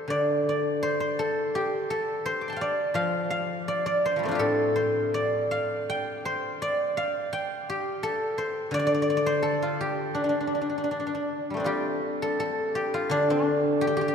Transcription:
Already playing: G4 A4 C5
0.08 D3 D5
0.49 D5
0.83 C5
1.00 C5
1.19 A4
1.55 G4
1.90 A4
2.26 C5
2.41 D6
2.48 A5 C6
2.52 F5 G5
2.61 D5
2.94 F3 F5
3.30 F5
3.68 D5
3.86 D5
4.06 C5
4.16 F3 G3
4.23 A3 C4
4.28 D4 F4
4.35 G4
4.39 A2 A4
4.76 C5
5.14 D5
5.51 F5
5.90 G5
6.25 C5
6.62 D5
6.97 F5
7.33 G5
7.70 G4
8.03 A4
8.38 C5
8.71 D3 D5
8.79 D5
8.87 D5
8.94 D5
9.02 D5
9.10 D5
9.17 D5
9.26 C5
9.43 A4
9.62 F4
9.81 G4
10.15 D4
10.24 D4
10.29 D4
10.41 D4
10.47 D4
10.55 D4
10.61 D4
10.70 D4
10.78 D4
10.84 D4
10.91 D4
11.00 D4
11.07 D4
11.15 D4
11.50 G3 A3
11.57 C4 D4
11.64 G3 F4 G4
12.22 A4
12.40 A4
12.75 G4
12.94 F4
13.10 D3 D4
13.30 D4
13.81 G4
13.87 G4
13.97 G4
14.01 G4
14.08 G4

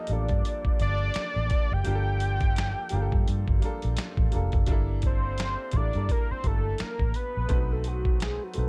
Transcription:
Already playing: F3 G3 A#3 D4 F4 G4 A4 D#5
0.07 A1 G3 A#3 D4 F4, closed hi-hat
0.11 A4 D5
0.29 G2, kick, closed hi-hat
0.45 closed hi-hat
0.65 muted fingered electric bass stroke, kick
0.80 G1 D5, closed hi-hat
1.14 finger snap, snare, closed hi-hat
1.36 A1
1.50 kick, closed hi-hat
1.72 F#1 G5
1.84 G1 G3 A#3 D4 F4, closed hi-hat
1.88 G4
1.95 A4
2.20 closed hi-hat
2.40 kick, closed hi-hat
2.56 finger snap, snare, closed hi-hat
2.89 G1 G3 A#3 D4, closed hi-hat
2.94 F4 G4
3.02 A4
3.12 G2, kick
3.28 G2, closed hi-hat
3.48 G1, kick
3.60 G3 A#3 D4, closed hi-hat
3.64 F4 A4
3.82 A#1, closed hi-hat
3.97 finger snap, snare, closed hi-hat
4.17 A1, kick
4.31 F1 G3 A#3 D4 F4, closed hi-hat
4.36 A4
4.52 F#1, kick, closed hi-hat
4.66 G1 G3 A#3 D4, kick, closed hi-hat
4.71 E4 A4
5.02 kick, closed hi-hat
5.06 C5
5.38 finger snap, snare, closed hi-hat
5.71 A1 G3 A#3 D4, kick, closed hi-hat
5.76 E4 A4 D5
5.93 G2 G3 A#3 D4 E4, closed hi-hat
5.97 A4
6.09 A#4, kick, closed hi-hat
6.31 C5, muted fingered electric bass stroke
6.43 G1 G3 A#3 D4 E4 A4, kick, closed hi-hat
6.48 A5
6.78 A#4, finger snap, muted fingered electric bass stroke, snare, closed hi-hat
6.99 A1, kick
7.14 B4, closed hi-hat
7.37 A#1
7.48 B1 A3 C4 D4 F#4, kick, closed hi-hat
7.53 B4
7.57 D#4
7.72 A4
7.84 F#4, closed hi-hat
8.05 kick
8.20 G#4, finger snap, snare, closed hi-hat
8.43 F#4
8.54 A3 C4 D#4 A4, closed hi-hat
8.58 B1 F#4 B4

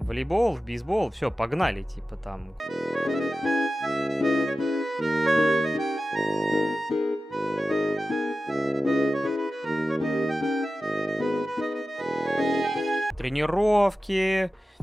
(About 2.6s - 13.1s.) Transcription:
2.67 E1 B4
2.94 C#5
3.05 C#4 E4 G#4 B4 D#5
3.14 E5
3.19 D#5
3.32 G5
3.43 C#4 E4 G#4 B4 G#5
3.83 C#2 E5
4.09 E5
4.20 C#4 E4 G#4 B4 D#5
4.47 C#5
4.58 C#4 E4 G#4 B4
4.99 D#2 A#4
5.26 C#5
5.36 C#4 D#4 G4 A#4
5.64 D#5
5.74 C#4 D#4 G4 A#4
5.79 G5
5.98 G#5
6.13 G#1 A#5
6.51 B3 D#4 G#4 A#4
6.90 B3 D#4 G#4 A#4
7.32 G#1 B4
7.57 C#5
7.69 B3 D#4 G#4 A#4 D#5
7.97 G5
8.09 B3 D#4 G#4 A#4 G#5
8.48 C#2 E5
8.73 E5
8.85 C#4 E4 G#4 B4 D#5
9.14 C#5
9.23 C#4 E4 G#4 B4
9.37 B4
9.51 B4
9.64 D#2 A#4
9.90 C#5
10.00 C#4 D#4 G4 A#4 D#5
10.29 G5
10.41 C#4 D#4 G4 A#4 G5
10.63 E5
10.81 G#1 D#5
11.07 D#5
11.20 B3 D#4 G#4 B4
11.47 B4
11.57 B3 D#4 G#4 B4 D#5
11.74 D#5
11.87 D#5
11.99 E1 G#4 B4
12.26 C#5
12.38 C#4 E4 G#4 B4 D#5
12.64 G5
12.74 C#4 E4 G#4 B4 G#5

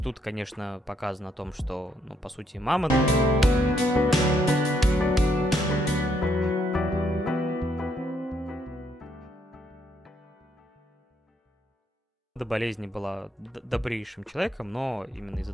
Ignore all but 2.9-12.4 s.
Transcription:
Already playing: E3 C4 E4 G4 A4
2.90 G3 C4 E4 G4
3.08 C2 A3 E4, closed hi-hat
3.42 D2 D3 F#3 B3 D4 F#4 B4, kick, closed hi-hat
3.77 B3, closed hi-hat
3.95 D2 B3 D4 F#4 B4
4.12 D2 F#3 D4, snare, closed hi-hat
4.47 D3 B3 D4 F#4 B4, closed hi-hat
4.65 closed hi-hat
4.82 D2 F#3, kick, closed hi-hat
5.00 B3 D4 F#4 D5
5.17 D3 D4, kick, closed hi-hat
5.52 D2 F#3 G3, snare, closed hi-hat
5.69 B3 D4 F#4 B4
5.87 D2 F#3 B3, closed hi-hat
6.21 E2 E3 E4 F#4 B4
6.74 E2 E4 F#4 G4 D5
6.91 E2 G3
7.26 E3 B3 E4 F#4 G4 B4
7.62 E2
7.78 E4 F#4 G4 B4
7.96 E3 C4
8.31 E2
8.48 E4 F#4 G4 B4
8.66 C2 B3
9.00 D2 D3 G3 A3 D4 G4 A4
9.53 D2 A3 D4 G4 A4
9.70 D2
10.05 D3 A3 D4 G4 B4
10.40 D2
10.57 A3 D4 G4 A4
10.75 D3
11.10 D2
11.27 A3 D4 G4 A4
11.45 C2

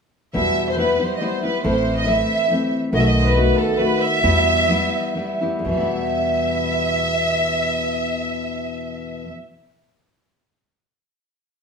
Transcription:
0.33 E2 B2 E3 G3 B3 E4 E5
0.70 C5
0.77 E3 G3 B3 E4 B4
0.99 E3 G3 B3 E4 C5
1.17 E3 G3 D#5
1.21 B3 E4 C5
1.43 E3 G3 B3 E4 B4
1.64 A1 A2 E3 A3 C4 E4 C5
1.99 D#5
2.06 E3 A3 C4 E4 E5
2.50 E3 A3 C4 E4
2.92 B1 B2 D#3 A3 B3 F#4 D#5
3.00 E5
3.08 D#5
3.19 C5
3.24 B4
3.36 D#3 A3 B3 F#4
3.58 A4
3.78 D#3 A3 B3 F#4 B4
4.00 E5
4.23 E2 B2 E3 G3 B3 E4
4.69 E3 G3 B3 E4
5.16 E3 G3 B3 E4
5.41 E3 G3 B3 E4
5.59 E2
5.65 E2 B2 E5
5.69 E3
5.73 G3 B3
5.80 E4

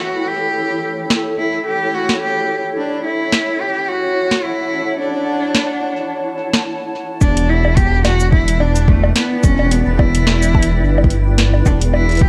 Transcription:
Already playing: E4 A4 B4 C#5 G5
0.00 F#4
0.27 G4
1.10 snare
1.38 E4
1.66 G4
1.94 F#4
2.09 snare
2.21 G4
2.77 D4
3.05 E4
3.32 snare
3.45 F#5
3.61 G4
3.88 F#4
4.15 A5
4.31 snare
4.44 E4
4.99 D4
5.55 snare
6.53 snare
7.21 E1 D4 E4, kick, cabasa
7.37 closed hi-hat
7.49 E4 D5
7.65 B4, high bongo
7.77 G4, kick, closed hi-hat
7.88 G5
8.05 F#4, snare, closed hi-hat, high bongo
8.20 cabasa
8.32 E4, kick
8.48 closed hi-hat
8.60 D4, high bongo
8.76 closed hi-hat, cabasa
8.88 A3, kick
9.04 high bongo
9.16 B3, snare, closed hi-hat
9.44 E1 C#4, kick, closed hi-hat, cabasa
9.59 high bongo
9.71 B3, closed hi-hat
9.87 E1
9.99 E4, kick, high bongo
10.15 closed hi-hat
10.27 snare
10.43 closed hi-hat, cabasa
10.55 kick, high bongo
10.63 closed hi-hat
10.82 G1
10.98 high bongo
11.04 kick
11.10 closed hi-hat
11.38 snare, closed hi-hat
11.54 high bongo
11.66 E1 D4, kick, cabasa
11.81 closed hi-hat
11.94 E4, high bongo
12.09 closed hi-hat
12.11 closed hi-hat
12.15 closed hi-hat
12.17 closed hi-hat
12.19 G4, kick, closed hi-hat

